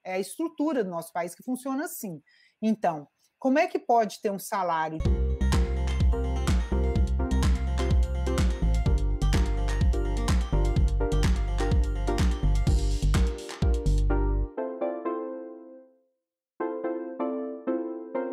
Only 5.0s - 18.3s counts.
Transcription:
<<
  \new Staff \with { instrumentName = "Synth stab" } { \time 4/4 \key f \major \tempo 4 = 126 <c' f' g' bes'>8. r16 <c' f' g' bes'>4 r16 <c' f' g' bes'>4 r16 <c' f' g' bes'>8~ | <c' f' g' bes'>16 r16 <c' f' g' bes'>4 r16 <c' f' g' c''>8. r16 <c' f' g' c''>4 r16 | <d' f' g' bes'>8. r16 <d' f' g' bes'>4 r16 <d' f' g' bes'>4 r16 <d' f' g' bes'>8~ | <d' f' g' bes'>16 r16 <d' f' g' bes'>4 r16 <d' f' g' bes'>8. r16 <d' f' g' bes'>4 r16 |
<d' f' g' bes'>8. r16 <d' f' g' bes'>8. r16 <d' f' g' bes'>8. r16 <d' f' g' bes'>8. r16 | <c' e' f' a' c''>16 r16 <c' e' f' a' d''>16 r16 <c' e' f' a' c''>4. r4. | r16 <c' e' f' a' c''>16 r16 <c' e' f' a' c''>8 r16 <c' e' f' a' d''>8. r16 <c' e' f' a' c''>4 <c' des' f' bes' c''>8 | }
  \new Staff \with { instrumentName = "Harpsichord" } { \time 4/4 \key f \major f16 r8 bes'16 r16 f''16 f16 c'''16 f16 f'''16 f16 c'16 f16 bes'16 f16 f''16 | f16 r8 bes'16 r16 f''16 f16 c'''16 f16 f'''16 f16 c'16 f16 bes'16 f16 f''16 | f16 r8 g'16 r16 f''16 f16 bes''16 f16 f'''16 f16 bes16 f16 g'16 f16 f''16 | f16 r8 g'16 r16 f''16 f16 bes''16 f16 f'''16 f16 bes16 r16 g'16 f16 f''16 |
r1 | r1 | r1 | }
  \new Staff \with { instrumentName = "FM bass" } { \clef bass \time 4/4 \key f \major c,8. c,2~ c,8. c,8 | c,8. c,2~ c,8. a,,8 | g,,8. g,,2~ g,,8. g,,8 | g,,8. g,,2~ g,,8. g,,8 |
g,,8. g,,8 r4 r16 g,,4. | r1 | r1 | }
  \new DrumStaff \with { instrumentName = "Drums" } \drummode { \time 4/4 bd4 <hc bd sn>8. hc16 bd4 <hc bd sn>4 | bd16 hh8 hh16 <hc bd sn>16 hh8 <hc hh>16 bd16 hh8 hh16 <hc bd sn>16 hh8 hh16 | bd16 hh8 hh16 <hc bd sn>16 hh8 <hc hh>16 bd16 hh8 hh16 <hc bd sn>16 hh8 hh16 | bd16 hh8 hh16 <hc bd sn>16 hh8 <hc hh>16 bd16 hh8 hh16 <hc bd sn>16 hh8 hh16 |
<cymc bd>16 hh16 hho16 hh16 <hc bd sn>16 hh16 hho16 <hc hh>16 bd16 hh16 hho16 hh16 r4 | r4 r4 r4 r4 | r4 r4 r4 r4 | }
>>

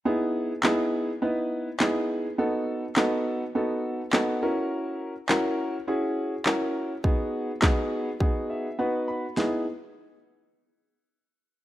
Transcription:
<<
  \new Staff \with { instrumentName = "Grand piano" } { \time 4/4 \key e \major \tempo 4 = 103 << { r1 | r1 | r1 | r2 r8 e''8 fis''8 b''8 |
r1 | } \\ { <b dis' e' gis'>4 <b dis' e' gis'>4 <b dis' e' b'>4 <b dis' e' gis'>4 | <b dis' fis' a'>4 <b dis' fis' a'>4 <b dis' fis' a'>4 <b dis' fis' a'>8 <cis' e' fis' ais'>8~ | <cis' e' fis' ais'>8 r8 <cis' e' fis' ais'>4 <cis' e' fis' gis'>4 <cis' e' fis' ais'>4 | <b dis' fis' gis'>4 <b dis' fis' gis'>4 <b dis' fis' gis'>4 <b dis' fis' b'>4 |
<b dis' e' gis'>8 r2. r8 | } >> }
  \new DrumStaff \with { instrumentName = "Drums" } \drummode { \time 4/4 r4 <hc sn>4 r4 <hc sn>4 | r4 <hc sn>4 r4 <hc sn>4 | r4 <hc sn>4 r4 <hc sn>4 | bd4 <hc bd sn>4 bd4 r4 |
sn4 r4 r4 r4 | }
>>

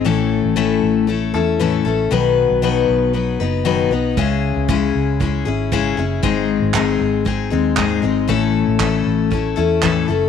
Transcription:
<<
  \new Staff \with { instrumentName = "Steel-string acoustic guitar" } { \time 4/4 \key a \lydian \tempo 4 = 116 <a, e a cis' e' a'>4 <a, e a cis' e' a'>4 <a cis' e' a'>8 <a cis' e' a'>8 <a, e a cis' e' a'>8 <a cis' e' a'>8 | <b, dis fis b dis' b'>4 <b, dis fis b dis' b'>4 <fis b dis' b'>8 <fis b dis' b'>8 <b, dis fis b dis' b'>8 <fis b dis' b'>8 | <cis gis cis' e' gis'>4 <cis gis cis' e' gis'>4 <gis cis' e' gis'>8 <cis' e' gis'>8 <cis gis cis' e' gis'>8 <cis' e' gis'>8 | <gis, dis gis bis dis' gis'>4 <gis, dis gis bis dis' gis'>4 <gis bis dis' gis'>8 <gis bis dis' gis'>8 <gis, dis gis bis dis' gis'>8 <gis bis dis' gis'>8 |
<a, e a cis' e' a'>4 <a, e a cis' e' a'>4 <a cis' e' a'>8 <a cis' e' a'>8 <a, e a cis' e' a'>8 <a cis' e' a'>8 | }
  \new Staff \with { instrumentName = "Fingered electric bass" } { \clef bass \time 4/4 \key a \lydian a,,8. a,,8. a,,4 e,4 a,,8 | b,,8. b,,8. b,,4 fis,,4 b,,8 | cis,8. cis,8. cis,4 gis,,4 fis,,8 | gis,,8. gis,,8. gis,,4 dis,4 gis,,8 |
a,,8. a,,8. a,,4 e,4 fis,,8 | }
  \new DrumStaff \with { instrumentName = "Drums" } \drummode { \time 4/4 r4 r4 r4 r4 | r4 r4 r4 r4 | bd4 bd4 bd4 bd4 | bd4 <hc bd>4 bd4 <hc bd>4 |
bd4 <hc bd>4 bd4 <hc bd>4 | }
>>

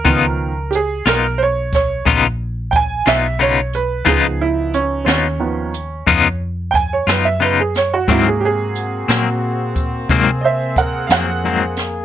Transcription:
<<
  \new Staff \with { instrumentName = "Upright piano" } { \time 12/8 \key aes \dorian \tempo 4. = 60 bes'4 <g' aes'>8 bes'8 <c'' des''>8 des''8 r4 <g'' aes''>8 fes''8 des''8 ces''8 | aes'8 fes'8 des'8 <c' des'>2 r8 <g'' aes''>16 des''16 ces''16 fes''16 ces''16 aes'16 des''16 ges'16 | fes'16 aes'16 <g' aes'>2 r4 <c'' ees'' fes''>8 <bes' ges''>8 <f'' ges''>4 r8 | }
  \new Staff \with { instrumentName = "Upright piano" } { \clef bass \time 12/8 \key aes \dorian <ees f ces'>8 r1 r4. | <f ces' ees'>4. r8 <ees f ces'>8 r2. r8 | <c bes ges'>1. | }
  \new Staff \with { instrumentName = "Horn section" } { \time 12/8 \key aes \dorian << { r1. | r1. | ges'2. aes'2. | } \\ { r1. | r1. | <bes c'>1. | } >> }
  \new Staff \with { instrumentName = "Clean electric guitar" } { \time 12/8 \key aes \dorian <des ces' ees' f'>8 r4 <ces' ees' f'>8 r4 <des ces' ees' f'>8 r4 <ces' ees' f'>8 <des ces' ees' f'>8 r8 | <des ces' ees' f'>8 r4 <ces' ees' f'>8 r4 <des ces' ees' f'>8 r4 <ces' ees' f'>8 <des ces' ees' f'>8 r8 | <aes, ges bes c'>8 r4 <ges bes c'>8 r4 <aes, ges bes c'>8 r4 <ges bes c'>8 <aes, ges bes c'>8 r8 | }
  \new Staff \with { instrumentName = "Fingered electric bass" } { \clef bass \time 12/8 \key aes \dorian des,4. ces,4. bes,,4. ces,4. | des,4. ees,4. f,4. ges,4. | aes,4. bes,4. c4. f,4. | }
  \new DrumStaff \with { instrumentName = "Drums" } \drummode { \time 12/8 <hh bd>4 hh8 <hh sn>4 <hh bd sn>8 <hh bd>4 <hh bd>8 <hh sn>4 hh8 | <hh bd>4 hh8 <hh sn>4 hh8 <hh bd>4 <hh bd>8 <hh sn>4 <hh sn>8 | <hh bd>4 hh8 <hh sn>4 <hh bd>8 <hh bd>4 <hh bd>8 <hh sn>4 <hh sn>8 | }
>>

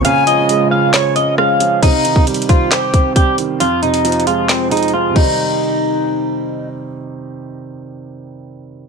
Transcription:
<<
  \new Staff \with { instrumentName = "Flute" } { \time 4/4 \key c \phrygian \tempo 4 = 135 aes''4 r2. | r1 | r1 | r1 |
r1 | }
  \new Staff \with { instrumentName = "Clean electric guitar" } { \time 4/4 \key c \phrygian f''8 ees''4 f''8 des''8 ees''8 f''4 | ees'4 r8 f'8 g'4 g'8 r8 | f'8 ees'4 f'8 c'8 ees'8 f'8 ees'8~ | ees'2. r4 |
r1 | }
  \new Staff \with { instrumentName = "Analog synth pad" } { \clef bass \time 4/4 \key c \phrygian <des aes f'>1 | r1 | r1 | r1 |
r1 | }
  \new Staff \with { instrumentName = "Grand piano" } { \clef bass \time 4/4 \key c \phrygian des8 f8 aes8 des'8 des''8 des'8 aes8 f8 | c8 ees8 g8 c'8 c''8 c'8 g8 ees8 | f,8 c8 f8 aes8 c'8 aes8 f8 <c ees g c'>8~ | <c ees g c'>1~ |
<c ees g c'>1 | }
  \new DrumStaff \with { instrumentName = "Drums" } \drummode { \time 4/4 hh8 hh8 hh4 <hc hh sn>8 hh8 ss8 hh8 | <cymc hh bd>8 hh16 bd16 \tuplet 3/2 { hh16 hh16 hh16 <hh bd>16 r16 r16 } <hc hh sn>8 <hh bd>8 <hh bd>8 hh8 | hh8 hh16 hh16 \tuplet 3/2 { hh16 hh16 hh16 hh16 r16 r16 } <hc hh sn>8 hh32 hh32 hh32 hh32 r8 <cymc bd>8 | r4 r4 r4 r4 |
r4 r4 r4 r4 | }
>>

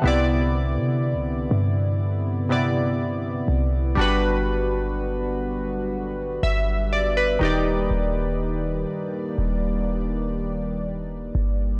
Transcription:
<<
  \new Staff \with { instrumentName = "Synth keys" } { \time 4/4 \key c \lydian \tempo 4 = 61 << { r1 | r2 r8 e''8 d''16 b'8 r16 | r1 | } \\ { <c b e' d''>2~ <c b e' d''>8 <c b e' d''>4. | <g d' fis' b'>2.~ <g d' fis' b'>8 <ees ees' g' d''>8~ | <ees ees' g' d''>2.~ <ees ees' g' d''>8 r8 | } >> }
  \new Staff \with { instrumentName = "Analog synth pad" } { \clef bass \time 4/4 \key c \lydian << { <c d e'>1 | <d fis'>2.~ <d fis'>8 <ees bes d''>8~ | <ees bes d''>1 | } \\ { b1 | g1~ | g1 | } >> }
  \new Staff \with { instrumentName = "808-style bass" } { \clef bass \time 4/4 \key c \lydian c,8. c16. c,16. g,2 c,8 | g,,2~ g,,8 g,,4 ees,,8 | ees,,4 r8 ees,,2 g,,8 | }
>>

